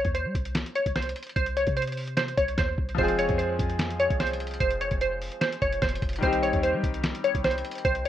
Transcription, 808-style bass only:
0.05 0.27 D#2 loud
0.25 0.34 G3 loud
0.35 0.65 C2 loud
0.86 1.15 C2 loud
1.36 1.66 C2 loud
1.67 2.35 C3 loud
2.38 2.57 C2 loud
2.58 2.77 D#2 loud
2.78 2.97 C2 loud
2.98 3.28 F1 loud
3.29 3.58 F2 loud
3.59 4.08 F2 loud
4.10 4.58 C2 loud
4.60 4.90 F1 loud
4.91 5.30 F1 loud
5.62 5.81 F1 loud
5.82 6.02 F1 loud
6.02 6.22 F1 loud
6.23 6.44 C2 loud
6.43 6.53 A#1 loud
6.54 6.75 D#2 loud
6.74 6.83 G3 loud
6.84 7.13 C2 loud
7.35 7.63 C2 loud
7.85 8.08 C2 loud

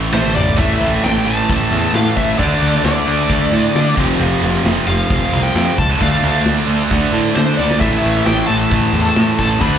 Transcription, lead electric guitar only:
0.13 0.36 C5 medium
0.35 0.56 D5 medium
0.59 1.05 E5 medium
1.04 1.24 G5 loud
1.27 1.90 A5 loud
1.94 2.16 F5 medium
2.17 2.37 E5 medium
2.39 2.81 D5 medium
2.84 3.93 D5 medium
4.87 5.45 F5 medium
5.43 5.78 G5 loud
5.79 6.01 A5 loud
6.02 6.43 F5 medium
7.36 7.59 C5 medium
7.57 7.79 D5 medium
7.80 8.22 E5 loud
8.26 8.47 G5 medium
8.47 9.38 A5 loud
9.39 9.62 A5 loud
9.61 9.78 B5 loud

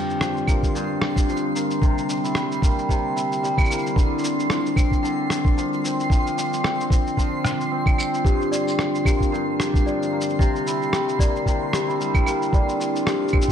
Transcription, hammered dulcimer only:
0.00 0.74 G2 medium
0.00 3.96 D3 medium
0.00 0.21 F3 medium
0.00 3.14 C4 medium
0.00 1.01 D4 medium
0.00 0.54 A4 medium
0.22 1.27 F3 medium
0.48 1.55 A#3 medium
0.75 1.87 G2 medium
1.02 2.08 D4 medium
1.28 1.87 F3 medium
1.55 2.62 A#3 medium
1.82 2.88 C3 medium
2.09 4.22 D4 medium
2.24 3.16 E4 soft
2.36 3.42 G3 medium
2.62 3.69 A#3 medium
2.89 4.01 C3 medium
3.16 4.56 E4 medium
3.43 4.01 G3 medium
3.70 7.98 A#3 medium
3.96 5.02 D3 medium
4.23 5.29 D4 medium
4.50 5.56 F3 medium
4.76 5.83 C4 medium
5.03 12.52 D3 medium
5.30 6.37 D4 medium
5.57 6.10 F3 medium
5.84 6.63 C4 medium
6.10 7.17 F3 medium
6.37 7.44 D4 medium
6.63 6.90 C4 medium
6.91 7.71 C4 medium
7.17 8.78 F3 medium
7.45 8.51 D4 medium
7.71 7.98 C4 medium
7.98 11.98 C4 medium
8.25 9.31 G2 medium
8.52 9.59 D4 medium
8.79 9.85 F3 medium
9.05 10.12 A#3 medium
9.32 10.44 G2 medium
9.59 11.73 D4 medium
9.86 10.44 F3 medium
10.12 11.19 A#3 medium
10.39 11.45 C3 medium
10.67 11.88 E4 medium
10.93 11.98 G3 medium
11.20 12.26 A#3 medium
11.47 12.58 C3 medium
11.73 12.79 D4 medium
11.88 13.12 E4 soft
12.00 12.58 G3 medium
12.26 13.51 A#3 medium
12.53 13.51 D3 medium
12.80 13.51 D4 medium
13.06 13.51 F3 medium
13.33 13.51 C4 medium

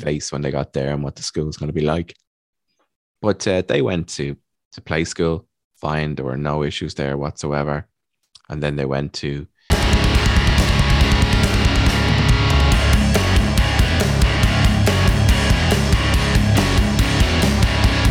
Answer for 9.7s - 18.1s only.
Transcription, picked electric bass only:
9.72 9.93 C#1 loud
9.93 10.14 C#1 medium
10.15 10.36 C#1 medium
10.37 10.57 C#1 loud
10.58 10.79 C#1 medium
10.80 11.00 C#2 medium
11.01 11.21 C#1 medium
11.22 11.43 C#1 medium
11.43 11.64 C#1 medium
11.65 11.86 C#1 medium
11.86 12.07 C#1 medium
12.09 12.28 C#1 medium
12.29 12.50 C#1 medium
12.53 12.71 C#2 medium
12.72 12.92 C#1 medium
12.93 13.13 C#1 medium
13.16 13.35 F#1 loud
13.37 13.56 C#1 medium
13.58 13.78 C#1 medium
13.79 13.99 E1 loud
14.02 14.21 C#1 medium
14.22 14.42 C#1 loud
14.43 14.63 C#1 loud
14.64 14.84 C#1 medium
14.88 15.07 F#1 medium
15.07 15.27 C#1 medium
15.29 15.49 C#1 medium
15.50 15.70 E1 loud
15.71 15.91 C#1 medium
15.92 16.12 C#1 loud
16.14 16.34 C#1 medium
16.35 16.55 C#1 medium
16.57 16.77 F#1 loud
16.78 16.98 C#1 medium
16.99 17.19 C#1 medium
17.20 17.40 E1 loud
17.42 17.62 C#1 medium
17.63 17.83 C#1 medium
17.84 18.04 C#1 loud
18.05 18.11 C#1 medium

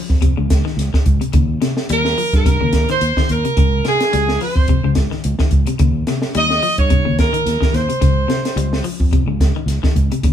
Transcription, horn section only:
1.92 2.31 A#4 loud
2.36 2.86 A#4 loud
2.90 3.27 C5 loud
3.31 3.86 A#4 medium
3.88 4.38 G#4 loud
4.43 4.93 C5 medium
6.37 6.77 D#5 loud
6.79 7.16 C#5 loud
7.19 7.70 A#4 loud
7.74 8.85 C5 medium

